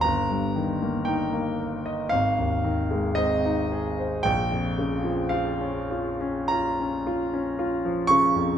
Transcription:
<<
  \new Staff \with { instrumentName = "Grand piano" } { \time 4/4 \key bes \dorian \tempo 4 = 56 bes''4 g''4 f''4 ees''4 | g''4 f''4 bes''4. des'''8 | }
  \new Staff \with { instrumentName = "Grand piano" } { \time 4/4 \key bes \dorian g,,16 g,16 ees16 bes16 ees'16 bes16 bes'16 ees''16 aes,,16 ees,16 ees16 aes16 c'16 ees'16 aes'16 c''16 | bes,,16 f,16 des16 f16 f'16 des'16 f'16 des'16 f'16 des'16 f'16 des'16 f'16 f16 des16 f,16 | }
>>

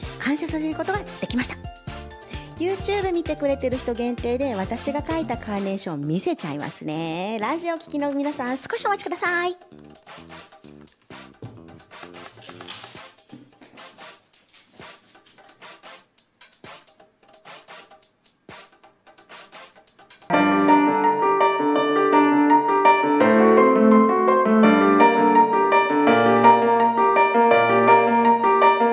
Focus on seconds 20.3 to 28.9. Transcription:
<<
  \new Staff \with { instrumentName = "Grand piano" } { \time 4/4 \key g \minor \tempo 4 = 84 d''16 g'16 <d'' bes''>16 d16 bes''16 g'16 <d'' bes''>16 d16 d''16 g'16 <d'' bes''>16 d16 bes''16 g'16 <d'' bes''>16 d16 | c''16 fis'16 <c'' c'''>16 a16 c'''16 fis'16 <c'' c'''>16 a16 d''16 g'16 <d'' bes''>16 d16 bes''16 g'16 <d'' bes''>16 d16 | d''16 g'16 <d'' bes''>16 bes16 bes''16 g'16 <d'' bes''>16 bes16 d''16 g'16 <d'' bes''>16 bes16 bes''16 g'16 <d'' bes''>16 bes16 | }
  \new Staff \with { instrumentName = "Grand piano" } { \clef bass \time 4/4 \key g \minor g,8 d'8 r4 d8 d'8 r4 | a,8 c'8 r4 g,8 bes8 r4 | bes,8 bes8 r4 bes,8 bes8 r4 | }
>>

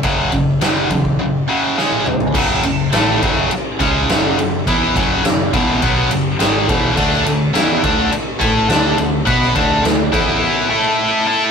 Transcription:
<<
  \new Staff \with { instrumentName = "Distorted electric guitar" } { \clef bass \time 4/4 \key fis \minor \tempo 4 = 104 <fis, cis fis>8 <fis, cis>8 <fis, cis fis>8 <fis, cis>8 <fis, cis>8 <fis, cis fis>8 <cis gis cis'>8 <cis gis>8 | <fis, cis fis>8 <fis, cis>8 <a, e a>8 <fis, cis fis>8 r8 <cis gis cis'>8 <fis, cis fis>8 <fis, cis>8 | <e b e'>8 <fis, cis fis>8 <fis, cis>8 <e, b, e>8 <b, fis b>8 <fis, cis>8 <gis, dis gis>8 <e, b, e>8 | <d a d'>8 <d a>8 <e b e'>8 <d a d'>8 r8 <a e' a'>8 <d a d'>8 <d a>8 |
<b fis' b'>8 <d a d'>8 <d a>8 <e b e'>4 <a e' a'>4 <a e' a'>8 | }
  \new Staff \with { instrumentName = "Picked electric bass" } { \clef bass \time 4/4 \key fis \minor fis,,8 fis,,8 fis,,8 e,8 r2 | fis,,8 fis,,8 a,,8 fis,,8 r8 cis,8 fis,,8 fis,,8 | e,8 fis,,8 fis,,8 e,,8 b,,8 fis,,8 gis,,8 e,,8 | d,8 d,8 e,8 d,8 r8 a,8 d,8 d,8 |
b,8 d,8 d,8 e,8 r2 | }
  \new DrumStaff \with { instrumentName = "Drums" } \drummode { \time 4/4 <bd cymr>8 <bd cymr>8 <cymr sn>8 <bd cymr>16 bd16 r4 sn16 tommh16 toml16 tomfh16 | <cymc bd>8 cymr8 <cymr sn>8 <bd cymr>8 cymr8 <bd cymr>8 <cymr sn>8 cymr8 | <bd cymr>8 <bd cymr>8 <cymr sn>8 <bd cymr>8 <bd cymr>8 cymr8 <cymr sn>8 <bd cymr>8 | <cymc bd>16 sn16 cymr8 <cymr sn>8 <bd cymr>8 cymr8 <bd cymr>8 <cymr sn>8 cymr8 |
<bd cymr>16 sn16 <bd cymr>8 <cymr sn>8 <bd cymr>8 r4 r4 | }
>>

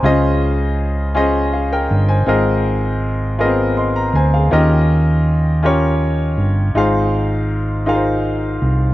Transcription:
<<
  \new Staff \with { instrumentName = "Grand piano" } { \time 6/8 \key aes \major \tempo 4. = 54 << { aes''16 r4. r16 <aes' f''>16 <bes' g''>8 <c'' aes''>16~ | <c'' aes''>16 r4. r16 <ees'' c'''>16 bes''16 <c'' aes''>16 <aes' f''>16~ | <aes' f''>16 r2 r8. | r2. | } \\ { <des' f' aes' c'' ees''>4 r8 <des' f' aes' c'' ees''>4 r8 | <c' f' aes' bes' ees''>4 r8 <ces' c' f' aes' bes' ees''>4 r8 | <des' f' g' bes' ees''>4 r8 <des' f' g' bes' des''>4 r8 | <ees' f' aes' c'' f''>4 r8 <ees' f' aes' bes' c'' f''>4 r8 | } >> }
  \new Staff \with { instrumentName = "Grand piano" } { \clef bass \time 6/8 \key aes \major des4. r4. | aes,4. r4. | ees4. r4. | aes,4. r4. | }
  \new Staff \with { instrumentName = "Fingered electric bass" } { \clef bass \time 6/8 \key aes \major des,2~ des,8 g,,8 | aes,,2~ aes,,8 d,8 | ees,2~ ees,8 g,,8 | aes,,2~ aes,,8 c,8 | }
>>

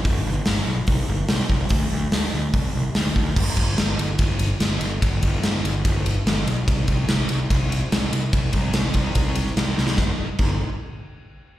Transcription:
<<
  \new Staff \with { instrumentName = "Picked electric bass" } { \clef bass \time 4/4 \key c \lydian \tempo 4 = 145 g,,8 g,,8 g,,8 b,,8 c,8 g,,8 c,8 c,8 | d,8 d,8 d,8 d,8 c,8 c,8 d,8 d,8 | g,,8 g,,8 g,,8 g,,8 g,,4 g,,8 g,,8 | g,,8 g,,8 g,,8 g,,8 g,,4 g,,8 b,,8 |
c,8 c,8 c,8 c,8 c,4 c,8 c,8 | c,8 c,8 c,8 c,8 c,4 c,8 c,8 | g,,8 r8 g,,8 r2 r8 | }
  \new DrumStaff \with { instrumentName = "Drums" } \drummode { \time 4/4 <hho bd>4 <hho sn>4 <hho bd>4 <hho sn>8 bd8 | <hho bd>4 <hho sn>4 <hho bd>4 <hho sn>8 bd8 | <cymc bd>8 <bd cymr>8 <cymr sn>8 cymr8 <bd cymr>8 cymr8 <cymr sn>8 cymr8 | <bd cymr>8 <bd cymr>8 <cymr sn>8 cymr8 <bd cymr>8 cymr8 <cymr sn>8 cymr8 |
<bd cymr>8 <bd cymr>8 <cymr sn>8 cymr8 <bd cymr>8 cymr8 <cymr sn>8 cymr8 | <bd cymr>8 <bd cymr>8 <cymr sn>8 <bd cymr>8 <bd cymr>8 cymr16 sn16 <cymr sn>8 sn16 sn16 | <bd sn>4 <cymc bd>4 r4 r4 | }
>>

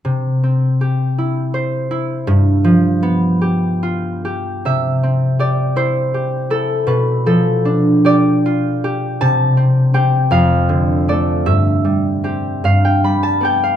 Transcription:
\new Staff \with { instrumentName = "Harp" } { \time 6/8 \key c \major \tempo 4. = 52 << { r2. | r2. | e''4 d''8 c''4 a'8 | b'8 a'4 d''4. |
a''4 g''8 f''4 d''8 | e''4. f''16 g''16 b''16 a''16 g''16 f''16 | } \\ { c8 c'8 g'8 e'8 c''8 e'8 | g,8 f8 b8 g'8 f'8 g'8 | c8 c'8 g'8 e'8 g'8 e'8 | b,8 f8 d'8 g'8 f'8 g'8 |
c8 c'8 <c' g'>8 f,8 d8 <a a'>8 | g,8 g8 <c' g'>8 g,8 g8 <b g'>8 | } >> }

